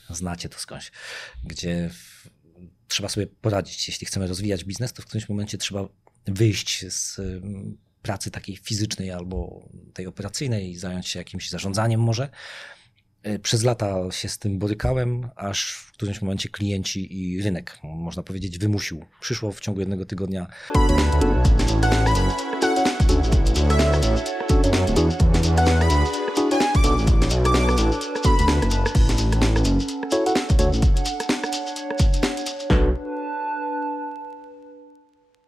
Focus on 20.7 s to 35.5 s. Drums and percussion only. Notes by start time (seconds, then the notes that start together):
20.74 kick, closed hi-hat
20.89 closed hi-hat
20.98 snare
21.12 closed hi-hat
21.21 closed hi-hat
21.45 kick, closed hi-hat, shekere
21.59 snare, closed hi-hat, shekere
21.68 closed hi-hat, shekere
21.83 cross-stick, closed hi-hat, shekere
21.91 snare, shekere
22.06 cross-stick, shekere
22.15 closed hi-hat, shekere
22.29 shekere
22.38 closed hi-hat, shekere
22.53 cross-stick
22.62 closed hi-hat, shekere
22.76 closed hi-hat, shekere
22.85 snare, shekere
23.00 kick, closed hi-hat, shekere
23.09 closed hi-hat, shekere
23.23 shekere
23.32 kick, closed hi-hat, shekere
23.46 closed hi-hat, shekere
23.55 closed hi-hat, shekere
23.70 cross-stick, closed hi-hat, shekere
23.79 snare, shekere
23.93 cross-stick, shekere
24.03 closed hi-hat, shekere
24.16 shekere
24.26 closed hi-hat, shekere
24.40 cross-stick
24.49 kick, closed hi-hat, shekere
24.64 closed hi-hat, shekere
24.73 snare, shekere
24.87 closed hi-hat, shekere
24.96 closed hi-hat, shekere
25.10 shekere
25.19 kick, closed hi-hat, shekere
25.34 snare, closed hi-hat, shekere
25.43 closed hi-hat, shekere
25.57 cross-stick, closed hi-hat, shekere
25.66 snare, shekere
25.80 cross-stick, shekere
25.90 closed hi-hat, shekere
26.05 shekere
26.13 closed hi-hat, shekere
26.28 cross-stick
26.36 closed hi-hat, shekere
26.51 closed hi-hat, shekere
26.60 snare, shekere
26.74 kick, closed hi-hat, shekere
26.84 closed hi-hat, shekere
26.98 shekere
27.07 kick, closed hi-hat, shekere
27.22 snare, closed hi-hat, shekere
27.30 closed hi-hat, shekere
27.45 cross-stick, closed hi-hat, shekere
27.54 snare, shekere
27.69 cross-stick, shekere
27.78 closed hi-hat, shekere
27.92 shekere
28.01 closed hi-hat, shekere
28.15 cross-stick, shekere
28.24 kick, closed hi-hat, shekere
28.38 closed hi-hat, shekere
28.48 cross-stick, snare, shekere
28.62 cross-stick, closed hi-hat, shekere
28.71 closed hi-hat, shekere
28.86 cross-stick, shekere
28.95 kick, closed hi-hat, crash, shekere
29.09 snare, closed hi-hat, shekere
29.18 closed hi-hat, shekere
29.32 cross-stick, closed hi-hat, shekere
29.42 snare, shekere
29.56 cross-stick, shekere
29.65 closed hi-hat, shekere
29.80 shekere
29.88 closed hi-hat, shekere
30.03 cross-stick
30.11 closed hi-hat, shekere
30.26 closed hi-hat, shekere
30.35 snare, shekere
30.49 kick, closed hi-hat, shekere
30.59 closed hi-hat, shekere
30.73 shekere
30.82 kick, closed hi-hat, shekere
30.96 closed hi-hat, shekere
31.06 closed hi-hat, shekere
31.20 cross-stick, closed hi-hat, shekere
31.29 snare, shekere
31.43 cross-stick, shekere
31.53 closed hi-hat, shekere
31.67 shekere
31.76 closed hi-hat, shekere
31.90 cross-stick
31.99 kick, closed hi-hat, shekere
32.13 closed hi-hat, shekere
32.23 snare, shekere
32.37 closed hi-hat, shekere
32.46 closed hi-hat, shekere
32.59 shekere
32.70 kick, snare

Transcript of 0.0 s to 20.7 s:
Znacie to skądś, gdzie w, trzeba sobie poradzić. Jeśli chcemy rozwijać biznes, to w którymś momencie trzeba wyjść z ym, pracy takiej fizycznej albo tej operacyjnej zająć się jakimś zarządzaniem może. E, Przez lata się z tym borykałem, aż w którymś momencie klienci i rynek, można powiedzieć, wymusił. Przyszło w ciągu jednego tygodnia